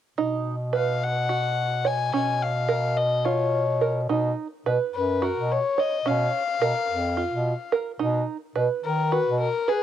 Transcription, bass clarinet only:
0.18 B2
2.14 B2
4.09 B2
4.66 B2
4.94 F#2
5.36 B2
6.05 B2
6.61 B2
6.88 F2
7.30 B2
8.00 B2
8.56 B2
8.84 D#3
9.25 B2

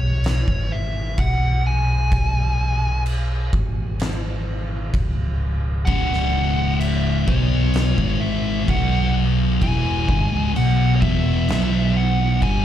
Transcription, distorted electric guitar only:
5.87 C#2 G#2 C#3
7.28 B2 F#3 B3
7.98 G#2 D#3 G#3
8.68 B2 F#3 B3
9.61 E2 B2 E3
10.09 G2 D3
10.32 C#2 G#2
10.55 B2 F#3 B3
11.02 E2 B2 E3
11.49 B2 F#3 B3
12.42 G2 D3 G3

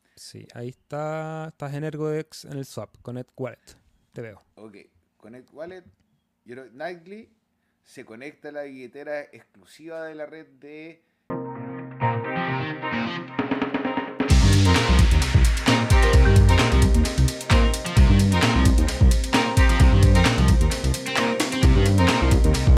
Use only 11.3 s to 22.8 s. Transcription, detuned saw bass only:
14.30 C2
14.43 G2
14.66 F2
14.88 C2
15.11 D#2
15.21 C2
15.34 C2
16.13 C2
16.26 G2
16.49 F2
16.72 C2
16.94 D#2
17.17 C2
17.97 C2
18.09 G2
18.32 F2
18.55 C2
18.78 D#2
18.88 C2
19.01 C2
19.80 C2
19.92 G2
20.15 F2
20.37 C2
20.60 D#2
20.83 C2
21.63 C2
21.76 G2
21.99 F2
22.21 C2
22.44 D#2
22.55 C2
22.67 C2

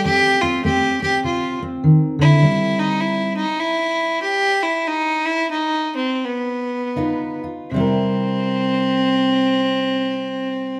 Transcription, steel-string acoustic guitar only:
0.05 F3 C4
0.43 C4
0.65 A3 C4
1.02 C4
1.24 C3
1.62 C4
1.84 D#3
2.19 D3
2.42 C3 G3
6.96 C#3 D#4 F4 B4
7.44 F4
7.71 C3 G3
7.76 E4 G4 A#4

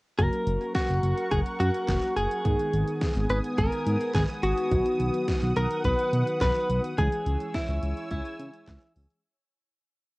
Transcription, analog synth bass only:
0.19 F#1
0.47 F#1
0.89 F#1
1.03 F#1
1.32 F#1
1.60 F#2
1.88 F#1
2.17 F#1
2.45 G#1
2.73 G#1
3.16 G#1
3.30 G#1
3.58 G#1
3.86 G#2
4.15 G#1
4.43 G#1
4.71 B1
5.00 B1
5.42 B1
5.56 B1
5.85 B1
6.13 B2
6.41 B1
6.69 B1
6.98 C#2
7.26 C#2
7.69 C#2
7.83 C#2
8.11 C#2
8.39 C#3
8.67 C#2
8.96 C#2

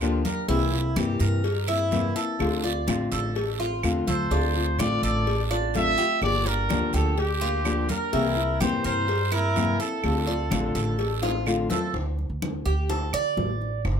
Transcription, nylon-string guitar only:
0.00 D3 F3 A#3 D4 G4
0.25 A#3 D4 G4
0.48 C3 E3 A#3 C4 E4
0.72 A#3 C4 E4
0.96 C3 E3 A#3 C4 E4
1.45 muted nylon-string guitar stroke
1.68 A#3 C4 E4
1.91 C3 E3 A#3 C4 E4
2.16 A#3 C4 E4
2.39 D3 A3 C4 F4
2.63 A3 C4 F4
2.87 D3 A3 C4 F4
3.36 muted nylon-string guitar stroke
3.59 A3 C4 F4
3.83 D3 A3 C4 F4
4.07 A3 C4 F4
4.31 D3 A3 C4 F4
4.55 A3 C4 F4
4.79 D3 A3 C4 F4
5.26 muted nylon-string guitar stroke
5.50 A3 C4 F4
5.74 D3 A3 C4 F4
5.98 A3 C4 F4
6.22 D3 F3 A#3 D4 G4
6.45 A#3 D4 G4
6.69 D3 F3 A#3 D4 G4
7.17 muted nylon-string guitar stroke
7.41 A#3 D4 G4
7.64 D3 F3 A#3 D4 G4
7.89 A#3 D4 G4
8.12 C3 E3 A#3 C4 E4
8.36 A#3 E4
8.60 C3 E3 A#3 C4 E4
9.08 muted nylon-string guitar stroke
9.32 A#3 C4 E4
9.55 C3 E3 A#3 C4 E4
9.80 A#3 C4 E4
10.03 D3 A3 C4 F4
10.26 A3 C4 F4
10.50 D3 A3 C4 F4
10.98 muted nylon-string guitar stroke
11.22 A3 C4 F4
11.46 D3 A3 C4 F4
11.70 A3 C4 F4

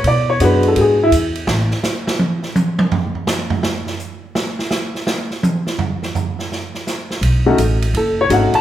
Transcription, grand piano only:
0.07 D5
0.30 C#5
0.41 G#3 B3 D4 F#4 B4
0.68 A4
0.77 G4 G#4
1.03 E4
7.46 A3 C#4 D#4 F#4
7.97 A4
8.21 C#5
8.30 A3 C#4 D#4 F#4 F#5
8.55 A5

